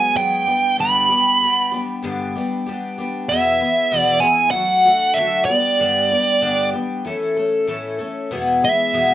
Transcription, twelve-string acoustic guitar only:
Already playing: F#3 G#3 B3 G#4
0.14 F#3 G#3 B3 G#4
0.46 G3 B3 D4 G4
0.77 G2 D3 G3 B3 D4 G4
1.09 G3 B3 D4 G4
1.41 G3 B3 D4 G4
1.72 G3 B3 D4 G4
2.02 G2 D3 G3 B3 D4 G4
2.36 G3 B3 D4 G4
2.66 G3 B3 D4 G4
2.98 G3 B3 D4 G4
3.29 E2 B2 E3 B3 E4 G#4
3.60 E3 B3 E4 G#4
3.91 E2 B2 E3 B3 E4 G#4
4.22 E3 B3 E4 G#4
4.53 F#3 A3 D4 F#4
4.85 A3 D4 F#4
5.17 D3 F#3 A3 D4 F#4
5.48 G3 B3 D4 G4
5.79 G2 D3 G3 B3 D4 G4
6.11 G3 B3 D4 G4
6.41 G2 D3 G3 B3 D4 G4
6.73 G3 B3 D4 G4
7.05 E3 A3 C#4 A4
7.37 A3 C#4 A4
7.67 A2 E3 A3 C#4 A4
7.99 A3 C#4 A4
8.31 E2 B2 E3 G#3 B3 G#4
8.62 G#3 B3 G#4
8.93 E2 B2 E3 G#3 B3 G#4

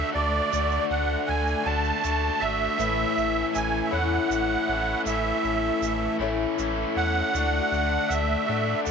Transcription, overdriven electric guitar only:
Already playing: D3 A3 D4 F#4
0.12 A3 D4 F#4
0.50 D3 A3 D4 F#4
1.63 D3 A3 D4 F#4
2.02 D3 A3 D4 F#4
2.40 A3 D4 F#4
2.78 A2 E3 A3 C#4 E4
3.91 A2 E3 A3 C#4 E4
4.28 E3 A3 C#4 E4
4.66 A3 C#4 E4
5.04 A2 E3 A3 C#4 E4
6.19 A2 E3 A3 C#4 E4
6.57 E3 A3 C#4 E4
6.95 A3 C#4 E4
7.32 D3 A3 D4 F#4
8.46 D3 A3 D4 F#4
8.84 D3 A3 D4 F#4

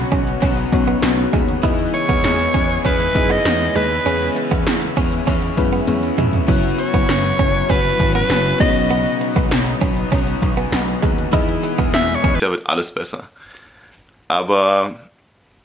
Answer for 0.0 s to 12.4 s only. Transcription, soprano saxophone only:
1.94 C#5
2.85 B4
3.31 D#5
3.76 B4
6.79 C#5
7.70 B4
8.15 B4
8.60 D#5
11.94 E5
12.15 C#5
12.35 B4

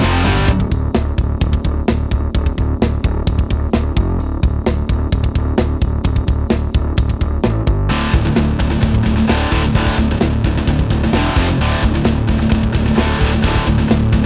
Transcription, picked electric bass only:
0.03 F1
0.26 G1
0.49 D1
0.72 D1
0.96 D1
1.19 D1
1.42 D1
1.65 D1
1.90 D1
2.11 D1
2.35 D1
2.58 D1
2.82 D1
3.05 D1
3.27 D1
3.51 D1
3.74 D1
3.97 F1
4.20 D1
4.43 D1
4.66 D1
4.89 D1
5.13 D1
5.36 D1
5.59 D1
5.82 D1
6.05 D1
6.28 D1
6.51 D1
6.75 D1
6.98 D1
7.22 D1
7.45 A1
7.67 G1
7.91 D1
8.13 D1
8.38 D1
8.60 D1
8.83 D1
9.06 D1
9.30 D1
9.52 D1
9.75 D1
9.99 D1
10.22 D1
10.45 D1
10.68 D1
10.91 D1
11.13 E1
11.36 F1
11.59 D1
11.83 D1
12.04 D1
12.29 D1
12.52 D1
12.75 D1
12.97 D1
13.21 D1
13.44 D1
13.67 D1
13.92 D1
14.13 D1

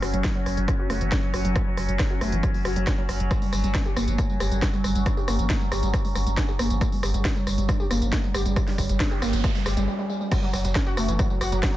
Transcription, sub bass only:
0.02 F#1
0.14 F#1
0.46 F#1
0.57 F#1
0.90 F#1
1.01 F#1
1.34 F#1
1.45 F#1
1.77 F#1
1.89 F#1
2.21 F#1
2.32 F#1
2.65 F#1
2.76 F#1
3.09 F#1
3.20 F#1
3.53 G1
3.64 G1
3.96 G1
4.08 G1
4.40 G1
4.51 G1
4.84 G1
4.95 G1
5.28 G1
5.39 G1
5.72 G1
5.83 G1
6.15 G1
6.27 G1
6.59 G1
6.70 G1
7.03 G1
7.14 G1
7.47 G1
7.58 G1
7.91 G1
8.02 G1
8.34 G1
8.46 G1
8.78 G1
8.89 G1
9.22 G1
9.33 G1
9.66 G1
9.77 G1
10.53 F#1
10.65 F#1
10.97 F#1
11.08 F#1
11.41 F#1
11.52 F#1

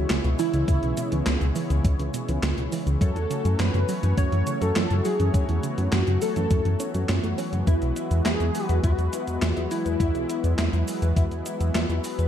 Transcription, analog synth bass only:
0.10 C#2
0.24 C#2
0.53 C#2
0.68 C#2
0.83 B1
1.12 C#2
1.26 C#2
1.41 C#2
1.70 C#2
1.85 C#2
1.99 C#2
2.28 C#2
2.43 C#2
2.57 C#2
2.86 C#2
3.01 F#2
3.15 E2
3.45 F#2
3.59 F#2
3.74 F#2
4.03 F#2
4.18 F#2
4.32 F#2
4.61 F#2
4.76 F#2
4.91 F#2
5.20 F#2
5.34 F#2
5.49 E2
5.78 F#2
5.93 F#2
6.07 F#2
6.36 F#2
6.51 F#2
6.65 F#2
6.94 F#2
7.09 F#2
7.24 F#2
7.53 F#2
7.67 E2
7.82 B1
8.11 E2
8.25 E2
8.40 E2
8.69 E2
8.84 E2
8.98 E2
9.27 E2
9.42 E2
9.57 E2
9.86 E2
10.00 E2
10.15 B1
10.44 E2
10.58 E2
10.73 E2
11.02 E2
11.17 E2
11.31 E2
11.60 E2
11.75 E2
11.89 E2
12.18 E2

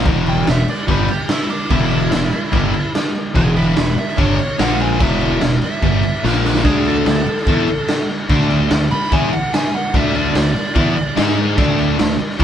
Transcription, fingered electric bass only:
0.06 E1
0.47 E1
0.69 muted fingered electric bass stroke
0.89 G1
1.71 E1
2.13 E1
2.33 muted fingered electric bass stroke
2.53 G1
3.36 E1
3.78 E1
3.98 muted fingered electric bass stroke
4.18 G1
4.60 A#1
5.01 E1
5.42 E1
5.64 muted fingered electric bass stroke
5.83 G1
6.24 A#1
6.65 D2
7.07 D2
7.28 muted fingered electric bass stroke
7.47 E2
8.30 D2
8.71 D2
8.92 muted fingered electric bass stroke
9.12 E2
9.94 D2
10.35 D2
10.57 muted fingered electric bass stroke
10.76 E2
11.18 G#2
11.58 D2
12.00 D2
12.21 muted fingered electric bass stroke

